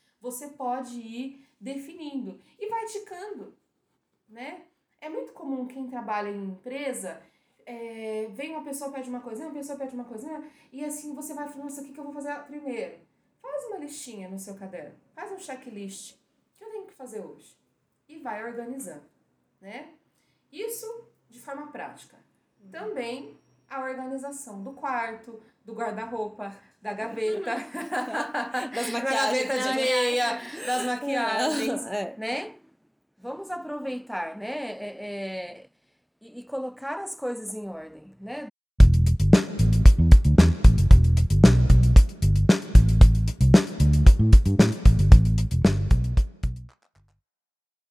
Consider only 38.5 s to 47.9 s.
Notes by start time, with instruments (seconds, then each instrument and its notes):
38.80 fingered electric bass E1, kick, closed hi-hat
38.94 closed hi-hat
39.06 closed hi-hat
39.20 fingered electric bass G1, closed hi-hat
39.33 snare
39.59 fingered electric bass A1, closed hi-hat
39.73 closed hi-hat
39.86 kick, closed hi-hat
39.98 fingered electric bass E2
40.11 kick, closed hi-hat
40.25 fingered electric bass D2, closed hi-hat
40.38 fingered electric bass E2, snare
40.64 fingered electric bass A1, kick, closed hi-hat
40.78 fingered electric bass F#1, closed hi-hat
40.91 fingered electric bass E1, kick, closed hi-hat
41.04 closed hi-hat
41.17 closed hi-hat
41.30 fingered electric bass G1, closed hi-hat
41.44 fingered electric bass B1, snare
41.70 fingered electric bass B1, kick, closed hi-hat
41.83 closed hi-hat
41.96 kick, closed hi-hat
42.09 closed hi-hat
42.22 fingered electric bass G1, closed hi-hat
42.36 closed hi-hat
42.49 snare
42.62 closed hi-hat
42.75 fingered electric bass A1, kick, closed hi-hat
42.89 closed hi-hat
43.01 kick, closed hi-hat
43.15 closed hi-hat
43.28 closed hi-hat
43.41 fingered electric bass C2, closed hi-hat
43.54 snare
43.67 closed hi-hat
43.80 fingered electric bass D2, closed hi-hat
43.93 closed hi-hat
44.06 muted fingered electric bass stroke, kick, closed hi-hat
44.19 fingered electric bass A2
44.33 kick, closed hi-hat
44.46 fingered electric bass G2, closed hi-hat
44.59 fingered electric bass A2, snare
44.72 closed hi-hat
44.85 fingered electric bass A1, kick, closed hi-hat
44.99 fingered electric bass G1, closed hi-hat
45.12 fingered electric bass A1, kick, closed hi-hat
45.25 closed hi-hat
45.38 closed hi-hat
45.51 fingered electric bass E1, closed hi-hat
45.65 fingered electric bass G1, snare
45.91 fingered electric bass B1, kick, closed hi-hat
46.04 closed hi-hat
46.17 kick, closed hi-hat
46.43 fingered electric bass B1, kick, closed hi-hat
46.56 closed hi-hat
46.70 clap
46.83 clap
46.96 fingered electric bass G1, clap
47.09 clap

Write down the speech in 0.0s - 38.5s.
Você pode ir definindo e vai ticando, né? É muito comum quem trabalha em empresa, é, vem uma pessoa pede uma coisinha, uma pessoa pede uma coisinha, e assim você vai falando, nossa, o que, que eu vou fazer primeiro? Faz uma listinha no seu caderno, faz um checklist. O que eu tenho que fazer hoje? E vai organizando, né? Isso de forma prática. Também a organização do quarto, do guarda-roupa, da gaveta, Das da gaveta de meia, das maquiagens, É. né? Vamos aproveitar, né? É, é, e, e colocar as coisas em ordem, né?